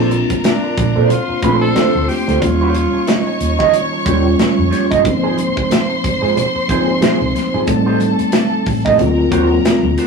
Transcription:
Already playing: fingered electric bass A#1, tine electric piano A#3 C4 D4 F4, string section A#4 A#5
0.00 clean electric guitar A4 C5
0.11 muted clean electric guitar stroke, closed hi-hat, muted conga
0.30 muted clean electric guitar stroke, kick, closed hi-hat
0.44 tenor saxophone D4, muted clean electric guitar stroke, snare, closed hi-hat, high conga
0.64 muted clean electric guitar stroke
0.77 fingered electric bass A#1, kick, closed hi-hat
0.96 fingered electric bass A#2, clean electric guitar D4 A4 C5
1.10 tenor saxophone F4, string section C5 C6, muted clean electric guitar stroke, closed hi-hat, muted conga, low conga
1.29 muted clean electric guitar stroke, muted fingered electric bass stroke
1.42 fingered electric bass A#1, tine electric piano A3 C4 D4 F4, clean electric guitar D4 A4 C5, kick, closed hi-hat, muted conga
1.61 tenor saxophone A4, muted clean electric guitar stroke
1.75 clean electric guitar D4 A4 C5, muted fingered electric bass stroke, snare, closed hi-hat, high conga
1.95 fingered electric bass D2, high conga
2.08 tenor saxophone G4, muted clean electric guitar stroke, snare, open hi-hat
2.28 fingered electric bass D2, clean electric guitar D4 A4 C5, snare, closed hi-hat, high conga
2.41 fingered electric bass D#2, tine electric piano F#3 A#3 C#4 F4, tenor saxophone F4, string section C#5 C#6, muted clean electric guitar stroke, kick, closed hi-hat, muted conga
2.47 tine electric piano G3
2.61 clean electric guitar F4 G4 C#5
2.74 muted clean electric guitar stroke, closed hi-hat, muted conga
2.93 muted fingered electric bass stroke, muted clean electric guitar stroke
3.07 tenor saxophone D#4, muted clean electric guitar stroke, snare, closed hi-hat, high conga
3.27 muted clean electric guitar stroke
3.41 fingered electric bass D#2, closed hi-hat
3.59 fingered electric bass D#3, clean electric guitar F4 G4 D#5, kick
3.73 muted clean electric guitar stroke, closed hi-hat, muted conga
3.93 muted clean electric guitar stroke
4.05 fingered electric bass D#2, tine electric piano G3 A#3 C#4 F4, clean electric guitar F4 G4 C#5, kick, closed hi-hat, muted conga
4.26 muted clean electric guitar stroke
4.39 muted clean electric guitar stroke, snare, closed hi-hat, high conga
4.57 fingered electric bass F2, muted clean electric guitar stroke, high conga
4.71 clean electric guitar F4 G4 C#5, snare, closed hi-hat
4.91 fingered electric bass G1, clean electric guitar F4 G4 D#5, kick, closed hi-hat, high conga
5.04 fingered electric bass G#1, tine electric piano F3 A#3 C4 D#4, string section C5 C6, muted clean electric guitar stroke, kick, closed hi-hat, muted conga
5.23 clean electric guitar F4 G#4 C5
5.37 muted clean electric guitar stroke, closed hi-hat, muted conga
5.56 muted clean electric guitar stroke, muted fingered electric bass stroke, kick
5.70 muted clean electric guitar stroke, snare, closed hi-hat, high conga
5.89 muted clean electric guitar stroke
6.04 fingered electric bass G#1, kick, closed hi-hat
6.21 fingered electric bass G#2, clean electric guitar F4 G#4 C5
6.36 muted clean electric guitar stroke, closed hi-hat, muted conga, low conga
6.55 muted fingered electric bass stroke, muted clean electric guitar stroke
6.68 fingered electric bass G#1, tine electric piano F3 A#3 C4 D#4, clean electric guitar F4 G#4 C5, kick, closed hi-hat, muted conga
6.88 muted clean electric guitar stroke
7.01 clean electric guitar F4 G#4 C5, muted fingered electric bass stroke, snare, closed hi-hat, high conga
7.21 fingered electric bass C2, high conga
7.35 muted clean electric guitar stroke, snare, closed hi-hat
7.54 fingered electric bass G#1, clean electric guitar F4 G#4 C5, high conga
7.67 fingered electric bass A1, tine electric piano G3 A3 C4 D#4, string section A4 A5, muted clean electric guitar stroke, kick, closed hi-hat, muted conga
7.86 clean electric guitar D#4 G4 C5
8.00 muted clean electric guitar stroke, closed hi-hat, muted conga
8.19 muted clean electric guitar stroke, muted fingered electric bass stroke, closed hi-hat
8.32 muted clean electric guitar stroke, snare, closed hi-hat, high conga
8.53 muted clean electric guitar stroke
8.66 fingered electric bass A1, kick, open hi-hat
8.85 fingered electric bass A2, clean electric guitar D#4 G4 D#5, kick
8.97 fingered electric bass D2, tine electric piano F#3 A#3 C4 F4, string section A#4 A#5, muted clean electric guitar stroke, closed hi-hat, muted conga, low conga
9.18 muted clean electric guitar stroke
9.31 fingered electric bass D#2, tine electric piano F#3 A#3 C4 F4, clean electric guitar D4 F#4 C5, kick, closed hi-hat
9.51 muted clean electric guitar stroke
9.65 muted clean electric guitar stroke, snare, closed hi-hat, high conga
9.83 fingered electric bass D2, muted clean electric guitar stroke, high conga
9.98 clean electric guitar D4 F#4 C5, snare, closed hi-hat

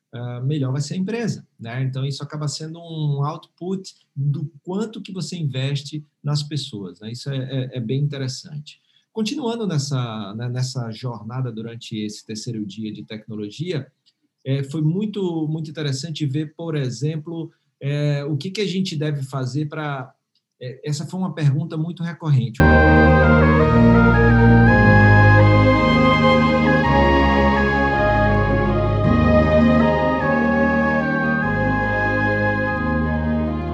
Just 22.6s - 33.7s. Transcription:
Already playing: double bass section D#2, cello section D#2, timpani D#3, harp D#3, violin section G3 D#4 A#4, viola section C5, oboe G5
22.71 harp A#3, violin section A#3
22.88 harp D#4, violin section D#4
23.05 violin section A#3, harp D#5
23.22 violin section G3, harp A#4, oboe F5
23.40 violin section A#3, oboe C#5, harp D#5
23.58 double bass section A#1, cello section A#2, violin section D#4, viola section A#4, oboe D#5, harp D#6
23.76 violin section A#3, harp A#5
23.93 violin section G3, harp D#5, oboe F5
24.12 violin section A#3, harp D#4, oboe G#5
24.29 harp A#3, violin section D#4, oboe G5
24.48 violin section A#3, harp D#4
24.65 double bass section G#1, harp G#2, cello section G#2, violin section G#3 G#4, viola section C5, oboe G#5
24.83 harp D#3, violin section C4
25.00 harp G#3, violin section D#4
25.20 violin section C4, harp D#4
25.38 violin section G#3, harp D#5, oboe C6
25.56 violin section C4, harp G#4
25.73 double bass section D#2, cello section D#2, violin section D#4, harp D#5
25.92 violin section C4, harp D#6
26.10 violin section G#3, harp G#4
26.29 violin section C4, harp D#4
26.46 harp G#3, violin section D#4
26.65 harp D#3, violin section C4, oboe G#5
26.84 double bass section C#2, cello section C#2, harp C#3, violin section G#3 C#4, viola section C#5, oboe A#5
27.03 violin section C#4, harp C#4
27.22 harp G#3, violin section F4
27.39 violin section C#4, harp F4
27.57 violin section G#3, harp C#5, oboe G#5
27.76 violin section C#4, harp G#4
27.95 double bass section G#1, cello section G#2, violin section F4, viola section D#5, harp F5
28.12 violin section C#4, harp C#6
28.31 violin section G#3, harp G#4, viola section C#5
28.50 violin section C#4, harp F4
28.67 harp G#3, violin section F4, viola section D#5
28.85 violin section C#4, harp C#4
29.04 cello section D#2, double bass section D#2, harp D#3, timpani D#3, violin section G#3 C4 G#4, oboe D#5
29.23 harp G#3, violin section C4
29.42 harp D#4, violin section D#4
29.61 violin section C4, harp C5
29.81 violin section G#3, harp G#4, oboe A#5
30.01 violin section C4, harp D#5
30.20 cello section D#2, double bass section D#2, harp D#3, violin section G3 C#4 G4, viola section C#5, oboe G#5
30.41 harp G3, violin section A#3
30.61 violin section C#4, harp D#4
30.81 violin section D#4, harp C#5
31.02 violin section C#4, harp G4, oboe G5
31.22 violin section A#3, harp D#5
31.42 double bass section G#1, cello section G#2, harp G#2, violin section G#3 C4 G#4, viola section C5, oboe G#5
31.64 harp D#3, violin section C4
31.83 harp G#3, violin section D#4
32.05 violin section C4, harp D#4
32.25 violin section G#3, harp C5
32.46 violin section C4, harp G#4
32.66 cello section D#2, double bass section D#2, violin section C4, harp D#5
32.86 harp C6
33.06 violin section D#4, harp G#4
33.26 harp D#4
33.47 harp G#3, violin section F4
33.68 harp D#3

